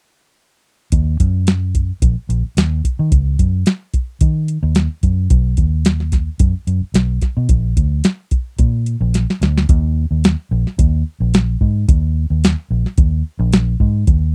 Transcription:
0.92 1.16 D#2 medium
0.92 kick medium
0.92 closed hi-hat medium
1.20 1.91 F#2 medium
1.20 kick medium
1.20 closed hi-hat medium
1.47 snare loud
1.47 closed hi-hat medium
1.75 kick medium
1.75 closed hi-hat medium
2.02 2.14 A#1 medium
2.02 kick loud
2.02 closed hi-hat medium
2.29 2.42 A#1 medium
2.29 closed hi-hat medium
2.44 muted fingered electric bass stroke soft
2.57 2.80 D#2 medium
2.57 snare loud
2.57 closed hi-hat medium
2.84 kick medium
2.84 closed hi-hat medium
2.99 3.10 D#3 medium
3.12 3.35 C#2 medium
3.12 kick medium
3.12 closed hi-hat medium
3.39 3.63 F#2 medium
3.39 kick medium
3.39 closed hi-hat medium
3.66 snare medium
3.66 closed hi-hat medium
3.94 kick medium
3.94 closed hi-hat soft
4.21 4.57 D#3 medium
4.21 kick loud
4.21 closed hi-hat medium
4.48 closed hi-hat medium
4.63 4.86 D#2 medium
4.75 snare medium
4.75 closed hi-hat medium
5.03 5.27 F#2 medium
5.03 kick medium
5.03 closed hi-hat soft
5.30 5.54 B1 medium
5.30 kick loud
5.30 closed hi-hat medium
5.57 6.28 D#2 medium
5.57 kick medium
5.57 closed hi-hat medium
5.85 snare medium
5.85 closed hi-hat medium
6.00 snare soft
6.12 kick medium
6.12 snare soft
6.12 closed hi-hat medium
6.39 6.52 F#2 medium
6.39 kick loud
6.39 closed hi-hat medium
6.67 6.80 F#2 medium
6.67 closed hi-hat medium
6.82 muted fingered electric bass stroke soft
6.94 7.18 B1 medium
6.94 snare medium
6.94 closed hi-hat medium
7.22 kick medium
7.22 snare soft
7.22 closed hi-hat medium
7.37 7.48 B2 medium
7.49 7.73 A#1 medium
7.49 kick loud
7.49 closed hi-hat medium
7.77 8.00 D2 medium
7.77 kick medium
7.77 closed hi-hat medium
8.04 snare medium
8.04 closed hi-hat medium
8.31 kick medium
8.31 closed hi-hat medium
8.58 8.95 A#2 medium
8.58 kick loud
8.58 closed hi-hat medium
8.86 closed hi-hat medium
9.01 9.24 A#1 loud
9.14 snare soft
9.14 closed hi-hat medium
9.30 snare soft
9.41 9.65 D2 medium
9.41 snare medium
9.41 closed hi-hat medium
9.57 snare medium
9.69 10.05 D#2 medium
9.69 kick loud
9.69 closed hi-hat medium
10.11 10.34 D#2 medium
10.24 snare loud
10.24 closed hi-hat medium
10.51 10.64 A#1 medium
10.66 muted fingered electric bass stroke soft
10.66 snare soft
10.78 11.02 D#2 medium
10.78 kick loud
10.78 closed hi-hat medium
11.20 11.55 A#1 medium
11.34 snare loud
11.34 closed hi-hat medium
11.61 11.84 G#2 medium
11.61 kick medium
11.89 12.25 D#2 medium
11.89 kick loud
11.89 closed hi-hat medium
12.30 12.54 D#2 medium
12.44 snare loud
12.44 closed hi-hat medium
12.70 12.83 A#1 medium
12.85 muted fingered electric bass stroke soft
12.85 snare soft
12.98 13.21 D#2 medium
12.98 kick loud
12.98 closed hi-hat medium
13.39 13.74 A#1 loud
13.53 snare loud
13.53 closed hi-hat medium
13.80 14.04 G#2 medium
13.80 kick medium
14.07 14.35 D#2 medium
14.07 kick medium
14.07 closed hi-hat medium

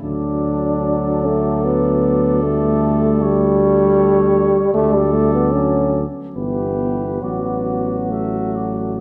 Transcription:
0.03 4.70 D2 medium
0.03 2.39 F#3 medium
0.03 1.27 D4 medium
0.03 4.69 A4 medium
0.03 3.24 D5 medium
1.25 1.66 A3 medium
1.65 2.43 B3 medium
2.43 5.54 G3 medium
2.43 3.19 A3 medium
3.22 4.71 G3 loud
3.22 4.74 C#5 medium
4.74 6.04 D2 medium
4.74 4.95 A3 loud
4.74 6.04 A4 medium
4.74 6.04 D5 medium
4.94 5.15 G3 medium
5.13 5.33 A3 medium
5.34 5.54 B3 medium
5.53 6.07 F#3 medium
5.53 6.07 C#4 medium
6.35 7.18 G1 medium
6.35 7.23 E3 soft
6.35 7.18 B3 medium
6.35 7.24 G4 soft
6.35 7.25 B4 soft
7.22 9.00 A1 soft
7.22 9.00 F#3 soft
7.22 8.12 B3 medium
7.22 9.00 F#4 soft
7.22 8.02 D5 soft
8.10 9.00 A3 soft
8.10 8.57 E5 soft
8.56 9.00 D5 soft

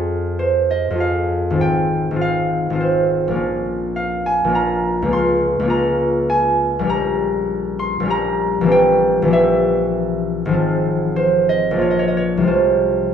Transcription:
0.00 0.89 F2 soft
0.00 0.91 C4 soft
0.00 0.94 F4 soft
0.00 0.97 G#4 soft
0.39 2.79 C5 medium
0.71 1.21 D#5 medium
0.90 1.58 F2 soft
0.90 1.52 C4 soft
0.95 1.55 F4 soft
0.95 3.40 G#4 soft
1.00 2.20 F5 medium
1.50 2.10 G#1 soft
1.50 2.12 C4 soft
1.56 2.15 F4 soft
1.61 2.63 G5 medium
2.11 2.69 G#1 soft
2.11 2.72 C4 soft
2.16 2.74 F4 soft
2.21 3.95 F5 medium
2.70 3.36 G#1 soft
2.70 3.37 C4 soft
2.75 3.34 F4 soft
2.81 3.41 C5 medium
3.28 4.43 A#1 soft
3.28 4.46 A#3 soft
3.33 4.48 C#4 soft
3.33 4.51 F4 soft
3.96 6.92 F5 medium
4.26 4.75 G#5 medium
4.44 5.10 A#1 soft
4.44 5.04 A#3 soft
4.49 5.07 C#4 soft
4.49 5.10 F4 soft
4.55 5.68 A#5 medium
5.02 5.58 C#2 soft
5.02 5.61 A#3 soft
5.08 5.64 C#4 soft
5.08 5.66 F4 soft
5.13 6.13 C6 medium
5.60 6.87 C#2 medium
5.60 9.52 A#3 soft
5.65 6.83 C#4 soft
5.65 6.91 F4 soft
5.70 6.88 A#5 medium
6.30 7.31 G#5 medium
6.79 7.99 A#1 medium
6.79 8.02 G3 soft
6.84 8.04 C#4 soft
6.84 8.07 G4 soft
6.89 8.09 A#5 medium
7.79 8.31 C6 medium
8.00 8.60 A#1 medium
8.00 10.55 G3 soft
8.05 8.71 C#4 soft
8.05 8.67 G4 soft
8.10 10.59 A#5 medium
8.61 9.21 A#1 medium
8.61 9.24 E3 soft
8.66 9.26 C4 soft
8.66 9.29 G4 soft
8.72 10.59 G5 medium
9.22 10.54 A#1 medium
9.22 10.56 E3 soft
9.28 10.50 C4 soft
9.28 10.58 G4 soft
9.33 10.59 E5 medium
10.45 11.78 G#1 medium
10.45 11.72 F3 soft
10.51 11.81 C4 soft
10.51 11.77 F4 soft
11.16 11.83 C5 medium
11.49 11.89 D#5 medium
11.71 12.46 A#1 soft
11.71 12.39 F3 soft
11.76 12.48 A#3 soft
11.76 12.44 F4 soft
11.81 11.96 C#5 medium
11.90 12.05 D#5 medium
11.99 12.13 C#5 soft
12.08 12.22 D#5 medium
12.17 12.52 C#5 medium
12.37 13.14 C2 soft
12.37 13.14 F3 soft
12.43 13.14 G#3 soft
12.43 13.14 F4 soft
12.48 13.14 C5 medium

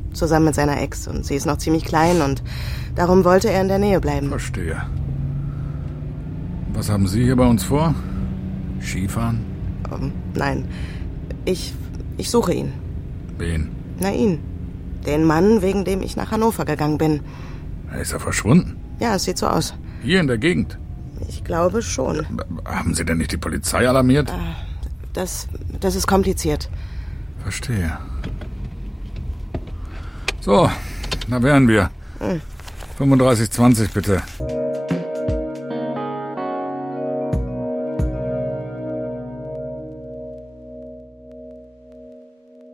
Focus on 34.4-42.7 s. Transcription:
34.40 37.30 C#3 medium
34.40 34.48 B3 medium
34.40 37.29 B3 medium
34.40 37.30 D#4 medium
34.40 34.50 A#4 medium
34.40 37.30 A#4 medium
34.40 34.52 C#5 medium
34.40 34.54 D#5 medium
34.48 35.88 B3 medium
34.48 35.89 A#4 medium
34.48 closed hi-hat medium
34.48 shaker soft
34.52 35.90 C#5 medium
34.52 35.91 D#5 medium
34.73 closed hi-hat soft
34.73 shaker medium
34.89 snare loud
34.89 closed hi-hat medium
34.89 shaker medium
35.15 closed hi-hat soft
35.15 shaker soft
35.28 kick medium
35.28 closed hi-hat medium
35.55 closed hi-hat medium
35.55 shaker soft
35.70 35.95 A#3 medium
35.70 35.95 D#4 medium
35.96 36.35 D#4 medium
35.96 36.35 G#4 medium
36.37 37.29 C#4 medium
36.37 37.29 F#4 medium
36.90 37.20 B3 medium
36.90 37.28 A#4 medium
36.94 37.29 C#5 medium
36.94 37.30 D#5 medium
37.21 37.53 B3 medium
37.30 37.60 B1 loud
37.30 41.33 C#3 medium
37.30 41.33 B3 medium
37.30 41.33 D#4 medium
37.30 37.58 A#4 medium
37.30 41.33 A#4 medium
37.30 kick loud
37.30 shaker medium
37.38 37.63 C#5 medium
37.47 37.67 D#5 medium
37.88 41.98 B3 medium
37.96 42.04 B1 medium
37.96 42.02 A#4 medium
37.96 kick loud
37.96 shaker medium
38.05 42.06 C#5 medium
38.13 42.10 D#5 medium

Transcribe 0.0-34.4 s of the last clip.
zusammen mit seiner Ex. Und sie ist noch ziemlich klein und darum wollte er in der Nähe bleiben. Verstehe. Was haben Sie hier bei uns vor? Skifahren? Um, nein. Ich, ich suche ihn. Wen? Na, ihn. Den Mann, wegen dem ich nach Hannover gegangen bin. Ist er verschwunden? Ja, es sieht so aus. Hier in der Gegend? Ich glaube schon. Haben Sie denn nicht die Polizei alarmiert? Ah, das, das ist kompliziert. Verstehe. So, da wären wir. Hm. 35,20 bitte.